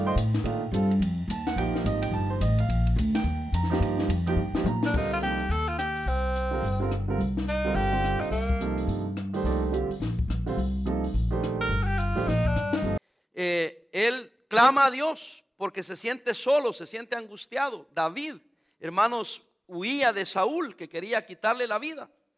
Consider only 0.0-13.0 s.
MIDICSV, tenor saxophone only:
0, 0, Header, 1, 2, 480
1, 0, Start_track
1, 0, Tempo, 281294
1, 773, Time_signature, 4, 2, 24, 8
1, 22144, End_track
2, 0, Start_track
2, 0, Title_t, "Tenor saxophone"
2, 0, Program_c, 0, 66
2, 8287, Note_on_c, 0, 62, 83
2, 8439, Note_off_c, 0, 62, 0
2, 8477, Note_on_c, 0, 63, 84
2, 8725, Note_off_c, 0, 63, 0
2, 8756, Note_on_c, 0, 65, 90
2, 8832, Note_off_c, 0, 65, 0
2, 8924, Note_on_c, 0, 67, 96
2, 9400, Note_on_c, 0, 69, 99
2, 9426, Note_off_c, 0, 67, 0
2, 9689, Note_on_c, 0, 65, 84
2, 9715, Note_off_c, 0, 69, 0
2, 9859, Note_off_c, 0, 65, 0
2, 9869, Note_on_c, 0, 67, 91
2, 10383, Note_on_c, 0, 60, 81
2, 10409, Note_off_c, 0, 67, 0
2, 11810, Note_off_c, 0, 60, 0
2, 12768, Note_on_c, 0, 63, 89
2, 13235, Note_on_c, 0, 67, 100
2, 13261, Note_off_c, 0, 63, 0
2, 14003, Note_on_c, 0, 63, 69
2, 14029, Note_off_c, 0, 67, 0
2, 14179, Note_off_c, 0, 63, 0
2, 14189, Note_on_c, 0, 58, 80
2, 15090, Note_off_c, 0, 58, 0
2, 19809, Note_on_c, 0, 70, 89
2, 20188, Note_on_c, 0, 66, 62
2, 20213, Note_off_c, 0, 70, 0
2, 20252, Note_on_c, 0, 67, 98
2, 20277, Note_off_c, 0, 66, 0
2, 20457, Note_on_c, 0, 65, 87
2, 20483, Note_off_c, 0, 67, 0
2, 20954, Note_on_c, 0, 63, 87
2, 20980, Note_off_c, 0, 65, 0
2, 21277, Note_on_c, 0, 62, 89
2, 21302, Note_off_c, 0, 63, 0
2, 21774, Note_on_c, 0, 63, 74
2, 21799, Note_off_c, 0, 62, 0
2, 22144, Note_off_c, 0, 63, 0
2, 22144, End_track
0, 0, End_of_file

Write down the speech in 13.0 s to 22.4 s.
Eh, él clama a Dios porque se siente solo, se siente angustiado. David, hermanos, huía de Saúl que quería quitarle la vida.